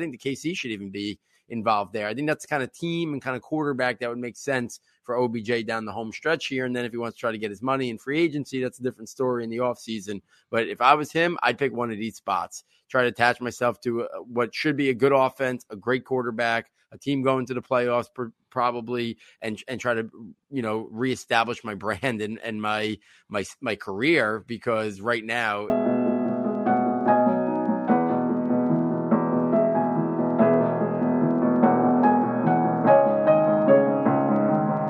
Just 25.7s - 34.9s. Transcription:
Already playing: B2 G#3 G#4 E5
25.85 B2
26.06 G#3
26.25 B2
26.44 G#3
26.65 B2 F#5
26.86 G#3
27.05 B2 D#5 G#5
27.26 F#3
27.47 D#4
27.68 F#3
27.88 E2 B4 F#5
28.09 B2
28.29 G#3
28.49 B2
28.69 E3
28.90 B2
29.11 E2
29.32 B2
29.52 G#3 E5
29.75 B2 G#5
29.95 E3
30.18 B2
30.38 E1 E2 G#4 B4 E5
30.59 B2
30.79 G#3
31.00 B2
31.21 E3
31.42 B2
31.62 E1 E2 F#5
31.82 B2
32.03 G#3 G#5
32.23 B2
32.43 E3 F#5
32.64 B2
32.84 C#2 C#5 D#5 G#5
33.05 G#2
33.25 D#3 D#5
33.46 G#2
33.66 C#3 G#4 C#5
33.87 G#2
34.06 C#2
34.28 G#2
34.48 D#3
34.68 G#2

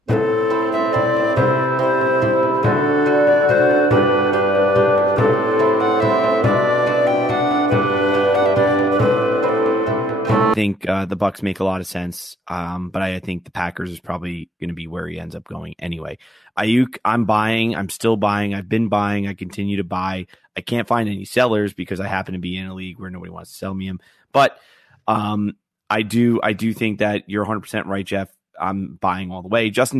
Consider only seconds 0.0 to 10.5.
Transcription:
0.08 A2 C4 B4, frame drum
0.13 A4
0.50 C4 E4 A4
0.72 E5, frame drum
0.93 C4 E4 A4 D5, frame drum
1.17 frame drum
1.36 C3 E4 C5, frame drum
1.79 C4 E4 G4 C5
2.01 frame drum
2.21 C4 E4 G4, frame drum
2.43 frame drum
2.63 D3 F#4 A4, frame drum
3.06 A3 D4 F#4
3.27 D5, frame drum
3.48 A3 D4 F#4 C5, frame drum
3.71 frame drum
3.90 G2 D4 B4, frame drum
4.33 D4 G4 B4
4.55 frame drum
4.75 D4 G4, frame drum
4.98 frame drum
5.16 A2 C4 A4, frame drum
5.59 C4 E4
5.80 F#5, frame drum
6.00 C4 E4 E5, frame drum
6.24 frame drum
6.44 B2 D4 D5, frame drum
6.86 B3 D4 F#4
7.07 G5, frame drum
7.29 B3 D4 F#4 F#5, frame drum
7.51 frame drum
7.69 G2 D4 B4, frame drum
8.14 B3 D4 G4
8.35 F#5, frame drum
8.46 E5
8.56 B3 D4 G4 D5, frame drum
8.79 frame drum
8.92 B4
8.99 A2 C4 B4, frame drum
9.42 C4 E4 B4
9.49 A4
9.66 frame drum
9.86 C4 E4, frame drum
10.09 frame drum
10.25 A3 C4 E4
10.29 A2 A3 A4, frame drum

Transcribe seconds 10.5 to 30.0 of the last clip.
think uh, the Bucs make a lot of sense, um, but I, I, think the Packers is probably going to be where he ends up going anyway. Aiyuk, I'm buying. I'm still buying. I've been buying. I continue to buy. I can't find any sellers because I happen to be in a league where nobody wants to sell me him. But um, I do. I do think that you're 100 percent right, Jeff. I'm buying all the way. Justin